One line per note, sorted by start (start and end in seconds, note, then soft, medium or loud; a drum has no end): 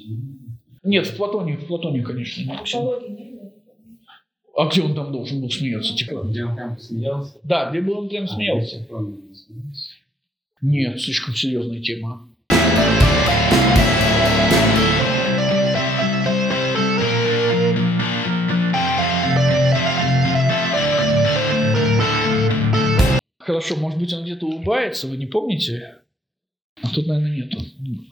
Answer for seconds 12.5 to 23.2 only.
12.50 12.74 E2 loud
12.50 12.98 A2 loud
12.50 12.99 E3 medium
12.50 12.99 A3 medium
12.50 13.00 C4 medium
12.50 13.00 E4 loud
12.50 13.00 A4 loud
12.50 12.77 E5 loud
12.50 snare loud
12.50 crash medium
12.76 12.99 A1 medium
12.76 12.88 D5 medium
12.76 crash medium
12.88 13.02 C5 medium
13.00 13.24 D1 loud
13.00 13.74 D2 medium
13.00 13.74 A2 medium
13.00 13.74 D3 loud
13.00 13.75 A3 loud
13.00 13.75 F4 loud
13.00 13.27 D5 loud
13.00 kick loud
13.00 crash medium
13.26 13.49 D1 medium
13.26 13.73 F5 loud
13.26 crash medium
13.51 13.74 C2 medium
13.51 snare loud
13.51 crash medium
13.75 13.99 D1 medium
13.75 14.73 D2 medium
13.75 14.74 A2 medium
13.75 14.75 D3 medium
13.75 14.75 A3 loud
13.75 14.74 E4 loud
13.75 14.73 E5 medium
13.75 kick medium
13.75 crash loud
14.00 14.46 D1 loud
14.00 crash medium
14.25 crash medium
14.51 14.73 A1 loud
14.51 snare loud
14.51 crash medium
14.75 14.99 D1 medium
14.75 15.00 D2 medium
14.75 15.00 A2 medium
14.75 15.00 D3 medium
14.75 14.99 A3 medium
14.75 14.99 E4 medium
14.75 14.99 A4 medium
14.75 crash medium
14.99 15.24 C3 medium
14.99 16.26 C3 medium
14.99 15.24 G3 medium
14.99 15.24 C4 loud
14.99 15.38 C5 medium
15.25 15.48 C3 medium
15.25 15.48 G3 medium
15.25 16.00 E4 medium
15.38 15.73 D5 medium
15.50 15.73 C3 medium
15.50 15.73 G3 medium
15.50 16.76 G4 medium
15.75 15.99 C3 medium
15.75 15.99 G3 medium
15.75 16.00 C4 medium
15.75 16.75 C4 medium
15.75 15.98 E5 medium
15.99 16.23 C3 medium
15.99 16.23 G3 medium
15.99 16.50 E4 medium
15.99 16.25 E5 medium
16.26 16.48 C3 medium
16.26 16.48 G3 medium
16.26 16.50 C5 medium
16.26 17.01 C5 medium
16.50 16.74 C3 medium
16.50 16.75 G3 medium
16.50 16.75 C4 medium
16.50 17.01 E4 medium
16.50 16.75 C5 medium
16.76 16.98 C3 medium
16.76 16.98 G3 medium
16.76 17.01 C4 medium
16.76 16.98 A4 medium
16.98 17.24 A#2 medium
16.98 18.26 A#2 medium
16.98 17.24 F3 medium
16.98 17.70 A#4 medium
17.02 17.25 A#3 medium
17.25 17.49 A#2 medium
17.25 17.49 F3 medium
17.25 17.49 A#3 medium
17.25 17.98 D4 medium
17.50 17.73 A#2 medium
17.50 17.73 F3 medium
17.50 19.49 F4 medium
17.75 17.98 A#2 medium
17.75 17.98 F3 medium
17.75 18.75 A#3 medium
18.00 18.23 A#2 medium
18.00 18.23 F3 medium
18.00 18.24 A#3 medium
18.00 18.49 D4 medium
18.24 18.47 A#2 medium
18.24 18.48 F3 medium
18.24 18.75 A#4 medium
18.49 18.72 A#2 medium
18.49 18.72 F3 medium
18.49 18.75 D4 medium
18.74 18.98 F2 medium
18.74 18.98 C3 medium
18.74 18.99 F3 medium
18.74 18.98 G5 medium
18.98 20.25 F2 medium
18.98 19.23 F2 medium
18.98 19.23 C3 medium
18.98 19.24 F3 medium
18.98 19.36 F5 loud
19.24 19.47 F2 medium
19.24 19.47 C3 medium
19.24 19.98 A3 medium
19.37 19.72 D5 medium
19.49 19.73 F2 medium
19.49 19.73 C3 medium
19.49 20.75 C4 medium
19.73 19.99 F2 medium
19.73 19.99 C3 medium
19.73 20.75 F3 medium
19.73 19.99 F3 loud
19.73 19.86 E5 medium
19.86 19.96 F5 medium
19.98 20.23 F2 medium
19.98 20.23 C3 medium
19.98 20.48 A3 medium
19.98 20.34 F5 medium
20.25 20.48 F2 medium
20.25 20.48 C3 medium
20.25 20.75 F4 medium
20.35 20.71 E5 medium
20.49 20.73 F2 medium
20.49 20.74 C3 medium
20.49 20.74 F3 medium
20.49 20.75 A3 medium
20.74 20.98 D2 medium
20.74 20.99 D2 medium
20.74 20.99 A2 medium
20.74 20.99 D3 medium
20.74 20.98 D5 medium
20.99 22.24 D2 medium
20.99 21.23 D2 medium
20.99 21.23 A2 medium
20.99 21.38 D5 medium
21.24 21.48 D2 medium
21.24 21.49 A2 medium
21.24 21.99 D3 medium
21.24 21.49 D3 medium
21.36 21.74 C5 medium
21.50 21.73 D2 medium
21.50 21.73 A2 medium
21.50 22.75 A3 medium
21.75 21.98 D2 medium
21.75 22.73 A2 medium
21.75 21.98 A2 medium
21.75 21.99 A#4 medium
22.00 22.24 D2 medium
22.00 22.24 A2 medium
22.00 22.48 D3 medium
22.00 22.25 D3 medium
22.00 22.46 A4 medium
22.24 22.47 D2 medium
22.24 22.48 A2 medium
22.24 22.99 F4 medium
22.49 22.73 D2 medium
22.49 22.73 A2 medium
22.49 22.99 D3 medium
22.74 22.97 D2 medium
22.74 22.97 A2 medium
22.74 22.99 A2 medium
22.74 22.98 A4 medium
22.99 23.19 C2 medium
22.99 23.19 C3 medium
22.99 23.19 G3 medium
22.99 23.19 C4 medium
22.99 23.19 C5 loud
22.99 kick loud
22.99 closed hi-hat medium